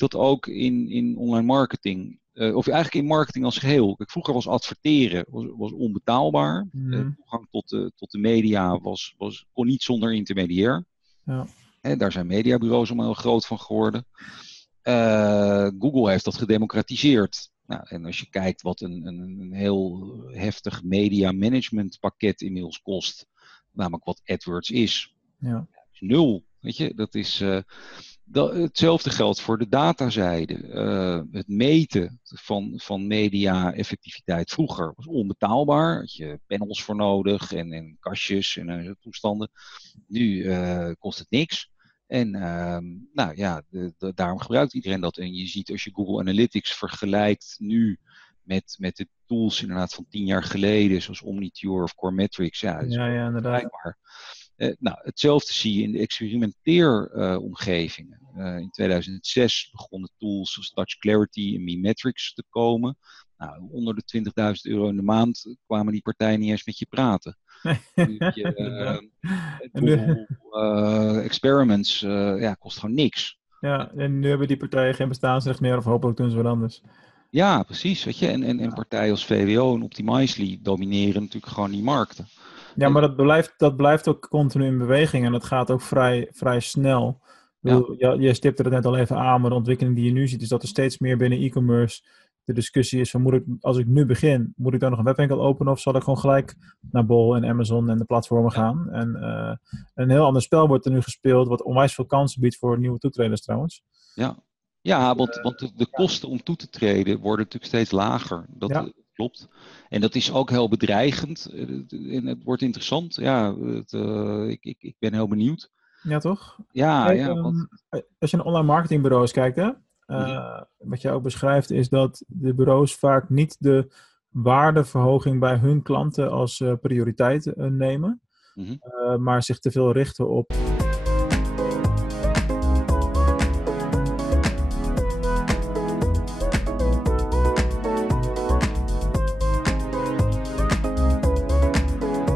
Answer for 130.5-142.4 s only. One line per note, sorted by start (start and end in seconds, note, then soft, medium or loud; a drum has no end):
130.50 130.62 F#1 medium
130.50 132.84 D#3 medium
130.50 130.77 A3 medium
130.50 130.77 B3 medium
130.50 130.79 B3 medium
130.50 130.80 D#4 medium
130.50 130.77 F#4 loud
130.50 130.80 F#4 medium
130.50 130.80 A4 loud
130.50 open hi-hat medium
130.50 downlifter medium
130.50 shaker medium
130.67 130.75 G1 medium
130.67 closed hi-hat medium
130.67 shaker medium
130.79 130.96 G#1 loud
130.79 132.86 C3 medium
130.79 134.93 G#3 medium
130.79 132.86 D#4 loud
130.79 130.97 C5 loud
130.79 kick loud
130.79 shaker medium
130.93 closed hi-hat medium
130.93 shaker medium
131.06 131.22 G#1 loud
131.06 131.23 C5 medium
131.06 open hi-hat medium
131.06 shaker medium
131.19 closed hi-hat medium
131.19 shaker medium
131.19 shaker soft
131.32 131.48 G#1 loud
131.32 131.54 C4 medium
131.32 131.54 D#4 medium
131.32 131.54 G#4 medium
131.32 131.54 C5 medium
131.32 kick loud
131.32 snare medium
131.32 clap loud
131.32 shaker medium
131.45 closed hi-hat medium
131.45 shaker medium
131.58 132.35 C4 medium
131.58 132.35 D#4 medium
131.58 132.35 G#4 medium
131.58 131.75 B4 medium
131.58 132.35 C5 medium
131.58 open hi-hat medium
131.58 shaker soft
131.71 closed hi-hat medium
131.71 shaker medium
131.84 132.00 G#2 loud
131.84 131.93 C5 medium
131.84 kick loud
131.84 shaker medium
131.97 closed hi-hat medium
131.97 shaker soft
131.97 shaker medium
132.10 open hi-hat medium
132.10 shaker medium
132.23 132.31 G#1 loud
132.23 132.32 D#5 medium
132.23 closed hi-hat medium
132.23 shaker medium
132.36 132.52 G#1 loud
132.36 kick loud
132.36 snare loud
132.36 clap loud
132.36 shaker medium
132.49 132.82 C4 loud
132.49 132.82 D#4 medium
132.49 132.82 G#4 loud
132.49 132.83 C5 loud
132.49 closed hi-hat medium
132.49 shaker medium
132.49 shaker soft
132.62 132.78 C2 loud
132.62 open hi-hat medium
132.62 shaker medium
132.75 closed hi-hat medium
132.75 shaker medium
132.88 133.04 C#2 loud
132.88 134.95 C#3 medium
132.88 137.02 E3 loud
132.88 139.10 B3 medium
132.88 133.21 C#4 medium
132.88 133.21 E4 medium
132.88 133.21 G#4 medium
132.88 133.06 B4 loud
132.88 133.22 B4 loud
132.88 kick loud
132.88 shaker medium
133.01 closed hi-hat medium
133.01 shaker medium
133.14 133.30 C#2 loud
133.14 133.32 C#5 medium
133.14 open hi-hat medium
133.14 shaker medium
133.27 133.60 C#4 medium
133.27 133.61 E4 medium
133.27 133.61 G#4 medium
133.27 133.61 B4 loud
133.27 closed hi-hat medium
133.27 shaker medium
133.40 133.57 C#2 medium
133.40 kick loud
133.40 snare medium
133.40 clap loud
133.40 shaker medium
133.54 closed hi-hat medium
133.54 shaker medium
133.66 133.89 C#4 medium
133.66 133.89 E4 medium
133.66 133.84 G#4 medium
133.66 133.89 G#4 medium
133.66 133.89 B4 medium
133.66 open hi-hat medium
133.66 shaker soft
133.80 closed hi-hat medium
133.80 shaker medium
133.92 134.09 C#3 loud
133.92 134.15 C#4 medium
133.92 134.15 E4 medium
133.92 134.15 G#4 medium
133.92 134.01 B4 medium
133.92 134.15 B4 loud
133.92 kick loud
133.92 shaker medium
134.06 closed hi-hat medium
134.06 shaker medium
134.19 134.97 C#4 medium
134.19 134.97 E4 medium
134.19 134.97 G#4 medium
134.19 134.97 C#5 loud
134.19 open hi-hat medium
134.19 shaker medium
134.32 134.40 C#2 loud
134.32 134.40 C#5 medium
134.32 closed hi-hat medium
134.32 shaker medium
134.45 kick loud
134.45 snare loud
134.45 clap loud
134.45 shaker medium
134.58 134.66 C#2 medium
134.58 closed hi-hat medium
134.58 shaker soft
134.58 shaker medium
134.71 134.79 D1 medium
134.71 open hi-hat medium
134.71 shaker medium
134.84 134.92 D#1 medium
134.84 closed hi-hat medium
134.84 shaker medium
134.97 135.13 E1 loud
134.97 137.04 G#3 medium
134.97 135.14 B4 loud
134.97 kick loud
134.97 shaker medium
135.10 closed hi-hat medium
135.10 shaker medium
135.23 135.39 E1 loud
135.23 135.40 B4 medium
135.23 open hi-hat medium
135.23 shaker medium
135.36 closed hi-hat medium
135.36 shaker medium
135.36 shaker soft
135.49 135.65 E1 medium
135.49 135.71 D#4 medium
135.49 135.71 E4 medium
135.49 135.71 G#4 medium
135.49 135.71 B4 medium
135.49 kick loud
135.49 snare medium
135.49 clap loud
135.49 shaker medium
135.62 closed hi-hat medium
135.62 shaker medium
135.75 136.52 D#4 medium
135.75 136.52 E4 medium
135.75 135.92 G#4 medium
135.75 136.53 G#4 medium
135.75 136.53 B4 medium
135.75 open hi-hat medium
135.75 shaker soft
135.88 closed hi-hat medium
135.88 shaker medium
136.01 136.18 E2 loud
136.01 136.10 B4 medium
136.01 kick loud
136.01 shaker medium
136.14 closed hi-hat medium
136.14 shaker medium
136.27 open hi-hat medium
136.27 shaker medium
136.40 136.48 E1 loud
136.40 136.49 C#5 medium
136.40 closed hi-hat medium
136.40 shaker medium
136.53 136.70 E1 loud
136.53 kick loud
136.53 snare loud
136.53 clap loud
136.53 shaker medium
136.66 137.00 D#4 medium
136.66 137.00 E4 medium
136.66 137.00 G#4 medium
136.66 137.00 C#5 medium
136.66 closed hi-hat medium
136.66 shaker medium
136.66 shaker soft
136.79 136.96 A#1 loud
136.79 136.88 B4 medium
136.79 open hi-hat medium
136.79 shaker medium
136.93 closed hi-hat medium
136.93 shaker medium
137.05 137.22 B1 loud
137.05 139.12 A3 medium
137.05 137.39 D#4 medium
137.05 139.12 F#4 medium
137.05 137.39 F#4 medium
137.05 137.23 A4 loud
137.05 137.39 A4 medium
137.05 137.39 B4 loud
137.05 kick loud
137.05 shaker medium
137.19 closed hi-hat medium
137.19 shaker medium
137.32 137.48 B1 loud
137.32 137.49 B4 medium
137.32 open hi-hat medium
137.32 shaker soft
137.32 shaker medium
137.45 137.78 D#4 medium
137.45 137.78 F#4 medium
137.45 137.78 A4 medium
137.45 137.78 B4 loud
137.45 closed hi-hat medium
137.45 shaker medium
137.58 137.74 B1 loud
137.58 kick loud
137.58 snare medium
137.58 clap loud
137.58 shaker medium
137.71 closed hi-hat medium
137.71 shaker medium
137.84 138.06 D#4 medium
137.84 138.06 F#4 medium
137.84 138.06 A4 medium
137.84 138.01 A4 medium
137.84 138.06 C#5 medium
137.84 open hi-hat medium
137.84 shaker soft
137.97 closed hi-hat medium
137.97 shaker medium
138.10 138.26 B2 loud
138.10 138.32 D#4 medium
138.10 138.32 F#4 medium
138.10 138.32 A4 medium
138.10 138.19 B4 medium
138.10 138.32 B4 loud
138.10 kick loud
138.10 shaker medium
138.23 closed hi-hat medium
138.23 shaker soft
138.23 shaker medium
138.36 139.14 D#4 medium
138.36 139.14 F#4 medium
138.36 139.14 A4 medium
138.36 139.15 B4 loud
138.36 open hi-hat medium
138.36 shaker medium
138.49 138.57 B1 medium
138.49 138.58 C#5 medium
138.49 closed hi-hat medium
138.49 shaker medium
138.49 shaker soft
138.62 kick loud
138.62 snare loud
138.62 clap loud
138.62 shaker medium
138.75 138.83 B1 medium
138.75 closed hi-hat medium
138.75 shaker medium
138.75 shaker soft
138.88 138.96 F#1 loud
138.88 open hi-hat medium
138.88 shaker medium
139.01 139.09 G1 medium
139.01 closed hi-hat medium
139.01 shaker medium
139.14 139.30 G#1 loud
139.14 141.21 C3 medium
139.14 142.36 G#3 medium
139.14 141.21 D#4 medium
139.14 139.32 C5 loud
139.14 kick loud
139.14 shaker medium
139.27 closed hi-hat medium
139.27 shaker medium
139.40 139.56 G#1 loud
139.40 139.58 C5 medium
139.40 open hi-hat medium
139.40 shaker soft
139.40 shaker medium
139.54 closed hi-hat medium
139.54 shaker medium
139.54 shaker soft
139.66 139.83 G#1 loud
139.66 139.88 C4 medium
139.66 139.89 D#4 medium
139.66 139.89 G#4 medium
139.66 139.89 C5 medium
139.66 kick loud
139.66 snare medium
139.66 clap loud
139.66 shaker medium
139.80 closed hi-hat medium
139.80 shaker medium
139.92 140.70 C4 medium
139.92 140.70 D#4 medium
139.92 140.70 G#4 medium
139.92 140.10 B4 medium
139.92 140.70 C5 medium
139.92 open hi-hat medium
139.92 shaker soft
140.06 closed hi-hat medium
140.06 shaker medium
140.19 140.35 G#2 loud
140.19 140.27 C5 medium
140.19 kick loud
140.19 shaker medium
140.32 closed hi-hat medium
140.32 shaker soft
140.32 shaker medium
140.45 open hi-hat medium
140.45 shaker medium
140.58 140.66 G#1 loud
140.58 140.66 D#5 medium
140.58 closed hi-hat medium
140.58 shaker medium
140.71 140.87 G#1 loud
140.71 kick loud
140.71 snare loud
140.71 clap loud
140.71 shaker medium
140.84 141.17 C4 loud
140.84 141.17 D#4 medium
140.84 141.17 G#4 medium
140.84 141.17 D#5 loud
140.84 closed hi-hat medium
140.84 shaker medium
140.84 shaker soft
140.97 141.13 C2 loud
140.97 open hi-hat medium
140.97 shaker medium
141.10 closed hi-hat medium
141.10 shaker medium
141.23 141.39 C#2 loud
141.23 142.36 C#3 medium
141.23 142.36 E3 medium
141.23 142.36 B3 medium
141.23 141.56 C#4 medium
141.23 141.56 E4 medium
141.23 141.56 G#4 medium
141.23 141.40 B4 loud
141.23 141.56 B4 loud
141.23 kick loud
141.23 shaker medium
141.36 closed hi-hat medium
141.36 shaker medium
141.49 141.65 C#2 loud
141.49 141.66 C#5 medium
141.49 open hi-hat medium
141.49 shaker medium
141.62 141.95 C#4 loud
141.62 141.95 E4 medium
141.62 141.95 G#4 medium
141.62 141.95 B4 loud
141.62 closed hi-hat medium
141.62 shaker medium
141.75 141.91 C#2 medium
141.75 kick loud
141.75 snare medium
141.75 clap loud
141.75 shaker medium
141.88 closed hi-hat medium
141.88 shaker medium
142.01 142.23 C#4 medium
142.01 142.23 E4 medium
142.01 142.19 G#4 medium
142.01 142.24 G#4 medium
142.01 142.24 B4 medium
142.01 open hi-hat medium
142.01 shaker medium
142.14 closed hi-hat medium
142.14 shaker medium
142.27 142.36 C#3 loud
142.27 142.36 C#4 medium
142.27 142.36 E4 medium
142.27 142.36 G#4 medium
142.27 142.36 B4 medium
142.27 142.36 C#5 loud
142.27 kick loud
142.27 shaker medium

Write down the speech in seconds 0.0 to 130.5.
dat ook in, in online marketing. Uh, of eigenlijk in marketing als geheel. Kijk, vroeger was adverteren was, was onbetaalbaar. Mm. Uh, toegang tot de, tot de media was, was, kon niet zonder intermediair. Ja. Daar zijn mediabureaus allemaal heel groot van geworden. Uh, Google heeft dat gedemocratiseerd. Nou, en als je kijkt wat een, een, een heel heftig media management pakket inmiddels kost, namelijk wat AdWords is, ja. is nul. Weet je, dat is. Uh, dat, hetzelfde geldt voor de datazijde. Uh, het meten van, van media-effectiviteit vroeger was onbetaalbaar. Had je panels voor nodig en, en kastjes en uh, toestanden. Nu kost het niks. En uh, nou ja, de, de, daarom gebruikt iedereen dat. En je ziet als je Google Analytics vergelijkt nu met, met de tools inderdaad van tien jaar geleden, zoals Omniture of Coremetrics. Ja, dat is ja, ja, inderdaad. Uh, nou, hetzelfde zie je in de experimenteeromgevingen. Uh, in 2006 begonnen tools als Touch Clarity en Memetrics te komen. Nou, onder de 20.000 euro in de maand kwamen die partijen niet eens met je praten. je, uh, Google uh, Experiments uh, ja, kost gewoon niks. Ja, en nu hebben die partijen geen bestaansrecht meer, of hopelijk doen ze wat anders. Ja, precies. Weet je? En, en, en partijen als VWO en Optimizely domineren natuurlijk gewoon die markten. Ja, maar dat blijft, dat blijft ook continu in beweging en dat gaat ook vrij, vrij snel. Ja. Je, je stipte het net al even aan, maar de ontwikkeling die je nu ziet is dat er steeds meer binnen e-commerce de discussie is van moet ik, als ik nu begin, moet ik dan nog een webwinkel openen of zal ik gewoon gelijk naar Bol en Amazon en de platformen gaan? En uh, een heel ander spel wordt er nu gespeeld, wat onwijs veel kansen biedt voor nieuwe toetreders trouwens. Ja, ja want, want de, de kosten om toe te treden worden natuurlijk steeds lager. Dat ja. klopt. En dat is ook heel bedreigend. En het wordt interessant. Ja, het, uh, ik, ik, ik ben heel benieuwd. Ja, toch? Ja, Kijk, ja. um, Want, als je naar online marketingbureaus kijkt, hè, uh, wat jij ook beschrijft, is dat de bureaus vaak niet de waardeverhoging bij hun klanten als uh, prioriteit uh, nemen, mm-hmm. maar zich te veel richten op